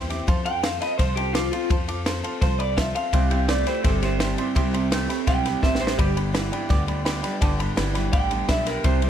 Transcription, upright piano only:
0.10 0.21 E5 medium
0.10 0.21 G5 medium
0.10 0.21 D6 loud
0.27 0.38 F5 loud
0.27 0.39 A5 loud
0.27 0.39 C6 loud
0.46 0.56 F5 medium
0.46 0.57 A5 medium
0.46 0.57 C6 medium
0.63 0.74 F5 medium
0.63 0.74 A5 medium
0.63 0.75 C6 medium
0.81 0.92 F5 medium
0.81 0.92 A5 medium
0.81 0.92 B5 medium
0.99 1.10 F5 medium
0.99 1.10 A5 medium
0.99 1.10 C6 loud
1.17 1.27 F5 medium
1.17 1.28 A5 medium
1.17 1.28 C6 medium
1.34 1.45 F5 medium
1.34 1.45 A5 medium
1.34 1.46 D6 loud
1.52 1.63 F5 medium
1.52 1.63 A5 medium
1.52 1.64 C6 medium
1.70 1.81 F5 medium
1.70 1.81 A5 medium
1.70 1.81 C6 loud
1.88 1.99 F5 medium
1.88 1.99 A5 medium
1.88 1.99 D6 loud
2.06 2.17 F5 medium
2.06 2.17 A5 medium
2.06 2.17 C6 loud
2.23 2.34 F5 medium
2.23 2.35 A5 medium
2.23 2.35 C6 loud
2.42 2.52 F5 medium
2.42 2.53 A5 medium
2.42 2.53 C6 loud
2.59 2.70 F5 medium
2.59 2.70 A5 medium
2.59 2.70 B5 medium
2.77 2.88 F5 medium
2.77 2.88 A5 medium
2.77 2.88 C6 loud
2.95 3.06 F5 medium
2.95 3.06 A5 medium
2.95 3.06 C6 medium
3.13 3.24 E5 medium
3.13 3.24 G5 medium
3.13 3.24 C6 loud
3.31 3.42 E5 medium
3.31 3.42 G5 medium
3.31 3.42 C6 medium
3.49 3.59 E5 medium
3.49 3.60 G5 medium
3.49 3.60 C6 medium
3.66 3.77 E5 medium
3.66 3.78 G5 medium
3.66 3.78 B5 medium
3.84 3.95 E5 medium
3.84 3.95 G5 medium
3.84 3.95 C6 loud
4.02 4.13 E5 medium
4.02 4.13 G5 medium
4.02 4.14 C6 medium
4.20 4.31 E5 loud
4.20 4.31 G5 medium
4.20 4.31 C6 loud
4.38 4.49 E5 loud
4.38 4.49 G5 medium
4.38 4.49 C6 loud
4.55 4.66 E5 loud
4.55 4.67 G5 loud
4.55 4.67 C6 loud
4.73 4.84 E5 medium
4.73 4.84 G5 medium
4.73 4.85 C6 loud
4.91 5.02 E5 medium
4.91 5.02 G5 medium
4.91 5.02 C6 medium
5.09 5.20 E5 medium
5.09 5.20 G5 medium
5.09 5.20 B5 loud
5.26 5.38 E5 loud
5.26 5.38 G5 medium
5.26 5.38 C6 loud
5.45 5.56 E5 medium
5.45 5.56 G5 medium
5.45 5.56 B5 medium
5.63 5.74 E5 medium
5.63 5.74 G5 medium
5.63 5.74 C6 loud
5.80 5.91 E5 medium
5.80 5.92 G5 medium
5.80 5.92 C6 medium
5.98 6.09 D5 medium
5.98 6.09 G5 medium
5.98 6.10 B5 loud
6.16 6.27 D5 medium
6.16 6.27 G5 medium
6.16 6.27 B5 medium
6.33 6.45 D5 medium
6.33 6.45 G5 medium
6.33 6.45 B5 loud
6.52 6.63 D5 loud
6.52 6.63 G5 medium
6.52 6.63 B5 loud
6.69 6.81 D5 loud
6.69 6.81 G5 loud
6.69 6.81 D6 loud
6.88 6.99 D5 medium
6.88 6.99 G5 medium
6.88 6.99 B5 loud
7.05 7.16 D5 loud
7.05 7.16 G5 loud
7.05 7.16 B5 loud
7.23 7.34 D5 loud
7.23 7.34 G5 medium
7.23 7.34 B5 loud
7.41 7.52 D5 loud
7.41 7.52 G5 loud
7.41 7.52 A5 loud
7.59 7.70 D5 medium
7.59 7.70 G5 medium
7.59 7.70 B5 loud
7.77 7.88 D5 medium
7.77 7.88 G5 medium
7.77 7.88 B5 loud
7.94 8.05 D5 loud
7.94 8.06 G5 medium
7.94 8.06 B5 loud
8.12 8.23 D5 medium
8.12 8.23 G5 medium
8.12 8.24 B5 loud
8.30 8.41 D5 medium
8.30 8.42 G5 medium
8.30 8.42 A5 medium
8.48 8.59 D5 loud
8.48 8.59 G5 medium
8.48 8.60 B5 loud
8.66 8.77 D5 medium
8.66 8.77 G5 medium
8.66 8.77 B5 medium
8.84 8.95 E5 medium
8.84 8.95 G5 medium
8.84 8.95 C6 loud
9.01 9.09 E5 medium
9.01 9.09 G5 medium
9.01 9.09 C6 medium

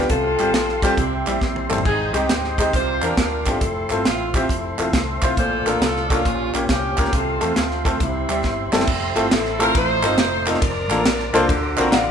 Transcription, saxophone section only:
0.00 0.11 B4 loud
0.10 0.94 C4 medium
0.10 0.94 F4 medium
0.10 0.94 A4 loud
0.97 1.27 C4 medium
0.97 1.27 E4 medium
0.97 1.26 G4 medium
1.28 1.82 G3 medium
1.28 1.82 C4 medium
1.28 1.68 E4 medium
1.87 2.14 C4 medium
1.87 2.14 D#4 medium
1.87 2.13 G#4 loud
2.15 2.70 C4 medium
2.15 2.69 D#4 medium
2.15 2.56 G4 medium
2.60 2.74 C5 medium
2.73 3.03 F4 medium
2.73 3.57 G4 medium
2.73 3.02 C5 loud
3.04 3.58 D4 medium
3.04 3.58 F4 medium
3.04 3.48 A#4 loud
3.48 4.31 C4 medium
3.48 4.31 E4 medium
3.48 4.07 A4 loud
4.07 4.35 F4 medium
4.35 5.18 A3 medium
4.35 5.19 C4 medium
4.35 4.94 E4 medium
5.22 5.36 F4 medium
5.39 6.10 F4 medium
5.39 5.83 A4 medium
5.39 5.65 C5 loud
5.67 5.81 A#4 medium
5.84 6.11 A4 medium
6.10 6.52 C#4 medium
6.10 6.52 F4 medium
6.69 7.09 C#4 medium
6.69 7.13 G4 medium
7.13 7.56 C4 medium
7.13 7.57 F4 medium
7.13 7.57 A4 medium
7.58 7.98 A3 medium
7.58 7.98 C4 medium
7.58 8.01 F4 medium
8.02 8.85 G3 medium
8.02 8.74 C4 medium
8.02 8.70 E4 medium
8.75 9.58 C4 medium
8.75 9.57 E4 medium
8.75 9.29 G4 medium
9.33 9.61 A4 loud
9.61 9.76 A#4 loud
9.76 10.59 D#4 medium
9.76 10.59 F4 medium
9.76 10.44 C5 loud
10.48 11.76 D4 medium
10.48 11.79 A#4 loud

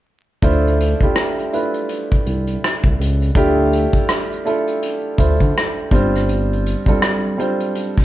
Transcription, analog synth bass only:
0.43 0.94 D2 loud
1.01 1.07 C2 soft
2.26 2.57 C2 medium
2.84 2.96 C2 medium
2.99 3.31 C#2 medium
3.36 3.87 D2 loud
3.94 3.99 D2 soft
5.19 5.38 D2 medium
5.41 5.53 D3 medium
5.92 6.75 G1 medium
6.87 6.92 C2 soft

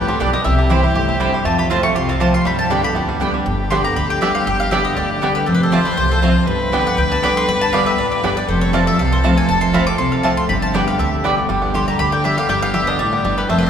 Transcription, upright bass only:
0.00 0.16 A1 medium
0.20 0.42 B1 medium
0.45 0.83 C2 medium
0.95 1.33 G1 medium
1.45 1.84 F2 medium
1.95 2.33 C2 medium
2.45 2.84 G2 loud
2.96 3.34 D2 medium
3.46 3.84 G1 medium
3.96 4.34 D2 medium
4.46 4.85 G1 loud
4.97 5.35 D2 medium
5.48 5.86 F1 medium
5.97 6.35 C2 medium
6.47 6.85 G1 medium
6.98 7.36 D2 medium
7.48 7.86 G1 medium
7.98 8.19 A1 medium
8.23 8.44 G1 medium
8.48 8.86 F1 loud
8.99 9.37 C2 medium
9.49 9.87 F1 medium
9.98 10.37 C2 medium
10.49 10.87 G1 medium
10.99 11.37 D2 medium
11.49 11.87 G1 medium
11.99 12.38 D2 medium
12.49 12.87 G1 loud
12.99 13.21 A1 medium
13.24 13.46 G1 medium
13.49 13.69 F1 medium

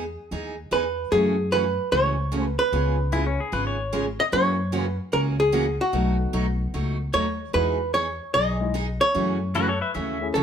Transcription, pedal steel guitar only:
3.13 3.26 E4 medium
3.27 3.39 C#4 medium
3.40 3.53 G#4 medium
3.53 3.66 B4 medium
3.67 4.05 C#5 medium
9.55 9.68 F#4 medium
9.55 9.68 B4 medium
9.68 9.80 A4 medium
9.68 9.81 C#5 medium
9.81 9.94 B4 medium
9.81 9.93 E5 medium
9.95 10.27 E5 medium

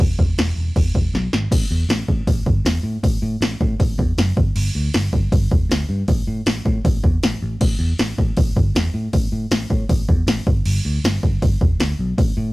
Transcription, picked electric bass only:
0.00 0.12 E1 loud
0.18 0.31 E1 loud
0.38 0.50 E1 loud
0.56 0.69 E1 medium
0.76 0.89 E1 medium
0.94 1.07 E1 medium
1.14 1.26 B1 medium
1.33 1.46 G#1 medium
1.51 1.64 A1 medium
1.71 1.83 E2 medium
1.89 2.02 A1 loud
2.08 2.21 A1 medium
2.27 2.40 A1 loud
2.46 2.59 G1 medium
2.65 2.78 E2 loud
2.83 2.97 A2 medium
3.03 3.16 A1 medium
3.22 3.35 A2 loud
3.41 3.54 A1 medium
3.61 3.74 A2 loud
3.80 3.93 A1 loud
3.98 4.11 E2 medium
4.18 4.31 F#1 medium
4.36 4.49 G1 medium
4.56 4.69 G1 medium
4.75 4.88 D2 medium
4.95 5.07 G1 medium
5.13 5.26 G1 loud
5.32 5.45 G1 loud
5.51 5.64 E1 medium
5.69 5.83 D2 medium
5.89 6.02 G2 medium
6.08 6.21 A1 medium
6.27 6.40 A2 medium
6.46 6.59 A1 medium
6.65 6.78 A2 medium
6.85 6.97 A1 loud
7.03 7.16 E2 medium
7.23 7.36 A1 medium
7.42 7.55 A1 medium
7.61 7.74 A1 medium
7.79 7.92 E2 medium
7.99 8.12 A1 medium
8.18 8.31 A1 medium
8.37 8.50 A1 medium
8.56 8.69 G1 medium
8.75 8.88 E2 medium
8.94 9.07 A2 medium
9.13 9.26 A1 loud
9.32 9.45 A2 medium
9.51 9.64 A1 loud
9.70 9.83 A2 medium
9.89 10.02 A1 medium
10.09 10.21 E2 medium
10.27 10.40 A1 loud
10.47 10.59 G1 medium
10.66 10.78 G1 loud
10.85 10.98 D2 loud
11.04 11.17 G1 loud
11.23 11.36 G1 medium
11.42 11.55 G1 loud
11.61 11.74 E1 medium
11.80 11.92 D2 medium
11.99 12.12 B1 medium
12.18 12.30 A1 loud
12.37 12.50 A2 medium

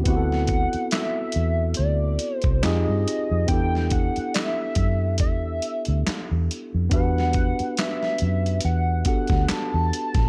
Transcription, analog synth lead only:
0.07 0.88 F#5 loud
0.92 1.73 E5 loud
1.77 2.36 D5 medium
2.36 2.64 C5 medium
2.62 3.48 D#5 medium
3.48 3.93 G5 loud
3.92 4.34 F#5 medium
4.34 5.16 E5 loud
5.20 6.45 E5 medium
6.93 7.74 F#5 loud
7.79 8.60 E5 medium
8.65 9.04 F#5 medium
9.07 9.52 F#5 medium
9.51 10.29 A5 loud

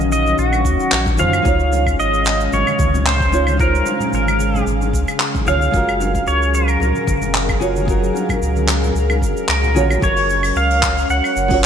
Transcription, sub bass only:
0.00 0.34 A#1 medium
0.38 0.66 A#1 medium
0.65 0.77 D#2 loud
0.92 1.20 A#1 medium
1.19 1.41 F#2 medium
1.45 1.95 C#2 loud
1.99 2.49 G#1 medium
2.52 2.64 G#1 medium
2.79 3.83 C#2 loud
4.13 4.63 G#1 medium
4.67 4.95 G#1 medium
4.93 5.05 C#2 loud
5.47 5.69 C#2 medium
5.74 6.24 F#1 loud
6.27 6.77 C#2 medium
6.81 6.93 C#2 medium
7.08 8.11 F#1 loud
8.41 8.91 C#2 medium
8.95 9.24 C#2 medium
9.22 9.34 F#1 loud
9.49 9.77 C#2 medium
9.76 9.98 A#1 loud
10.03 10.52 F#1 medium
10.56 11.06 C#2 medium
11.10 11.21 C#2 medium
11.36 11.66 F#1 loud

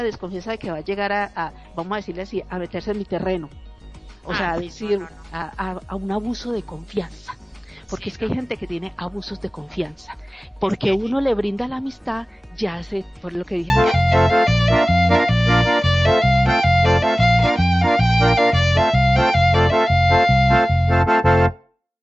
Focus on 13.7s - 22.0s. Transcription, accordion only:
13.76 13.88 A3 medium
13.76 13.88 C4 medium
13.76 13.89 F4 medium
13.76 13.89 A4 medium
14.12 14.25 A3 medium
14.12 14.25 C4 medium
14.12 14.26 F4 medium
14.12 14.26 A4 medium
14.30 14.43 A3 medium
14.30 14.43 C4 medium
14.30 14.43 F4 medium
14.30 14.44 A4 medium
14.70 14.83 A#3 medium
14.70 14.83 D4 medium
14.70 14.83 F4 medium
14.70 14.84 A#4 medium
15.10 15.23 A#3 medium
15.10 15.23 D4 medium
15.10 15.24 F4 medium
15.10 15.24 A#4 medium
15.47 15.60 A#3 medium
15.47 15.61 D4 medium
15.47 15.61 F4 medium
15.47 15.61 A#4 medium
15.65 15.78 A#3 medium
15.65 15.78 D4 medium
15.65 15.78 F4 medium
15.65 15.79 A#4 medium
16.06 16.18 A3 medium
16.06 16.19 C4 medium
16.06 16.19 F4 medium
16.06 16.19 A4 medium
16.46 16.58 A3 medium
16.46 16.59 C4 medium
16.46 16.59 F4 medium
16.46 16.59 A4 medium
16.84 16.96 A3 medium
16.84 16.96 C4 medium
16.84 16.97 F4 medium
16.84 16.97 A4 medium
17.01 17.13 A3 medium
17.01 17.14 C4 medium
17.01 17.14 F4 medium
17.01 17.15 A4 medium
17.43 17.54 A#3 medium
17.43 17.55 D4 medium
17.43 17.55 F4 medium
17.43 17.55 A#4 medium
17.82 17.94 A#3 medium
17.82 17.95 D4 medium
17.82 17.95 F4 medium
17.82 17.95 A#4 medium
18.20 18.32 A#3 medium
18.20 18.32 D4 medium
18.20 18.33 F4 medium
18.20 18.33 A#4 medium
18.37 18.49 A#3 medium
18.37 18.49 D4 medium
18.37 18.50 F4 medium
18.37 18.50 A#4 medium
18.76 18.88 A3 medium
18.76 18.89 C4 medium
18.76 18.89 F4 medium
18.76 18.89 A4 medium
19.16 19.29 A3 medium
19.16 19.29 C4 medium
19.16 19.29 F4 medium
19.16 19.30 A4 medium
19.53 19.66 A3 medium
19.53 19.66 C4 medium
19.53 19.67 F4 medium
19.53 19.67 A4 medium
19.71 19.83 A3 medium
19.71 19.83 C4 medium
19.71 19.84 F4 medium
19.71 19.84 A4 medium
20.10 20.23 A3 medium
20.10 20.23 C4 medium
20.10 20.24 F4 medium
20.10 20.24 A4 medium
20.50 20.63 A3 medium
20.50 20.63 C4 medium
20.50 20.64 F4 medium
20.50 20.64 A4 medium
20.89 21.01 A3 medium
20.89 21.02 C4 medium
20.89 21.02 F4 medium
20.89 21.02 A4 medium
21.06 21.19 A3 medium
21.06 21.19 C4 medium
21.06 21.19 F4 medium
21.06 21.20 A4 medium
21.25 21.45 A3 medium
21.25 21.45 C4 medium
21.25 21.46 F4 medium
21.25 21.45 A4 medium

